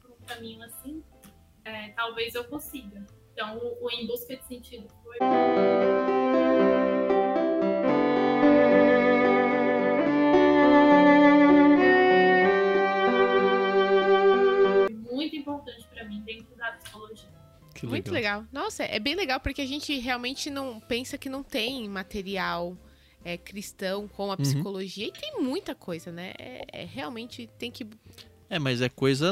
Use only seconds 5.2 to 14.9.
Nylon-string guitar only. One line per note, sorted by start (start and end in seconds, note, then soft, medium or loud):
5.20 5.78 C3 soft
5.20 5.37 G3 soft
5.20 5.46 G4 soft
5.31 5.72 E4 soft
5.57 5.97 G3 soft
5.82 6.23 C4 soft
6.08 6.48 G4 soft
6.34 6.74 E4 soft
6.59 7.42 G3 soft
7.10 7.51 G4 soft
7.36 7.78 E4 soft
7.62 7.89 G3 soft
7.88 10.01 D3 soft
8.16 8.60 G4 soft
8.43 8.87 D4 soft
8.71 9.57 G3 soft
9.25 9.68 G4 soft
9.51 9.94 D4 soft
9.79 10.06 G3 soft
10.06 12.38 D3 soft
10.33 10.79 F#4 soft
10.63 11.08 C4 soft
10.91 11.85 F#3 soft
11.49 11.97 F#4 soft
11.81 12.29 C4 soft
12.10 12.42 F#3 soft
12.42 14.88 G2 soft
12.75 13.26 G4 soft
13.07 13.58 B3 soft
13.39 14.40 G3 soft
14.02 14.52 G4 soft
14.33 14.84 B3 soft
14.65 14.88 G3 soft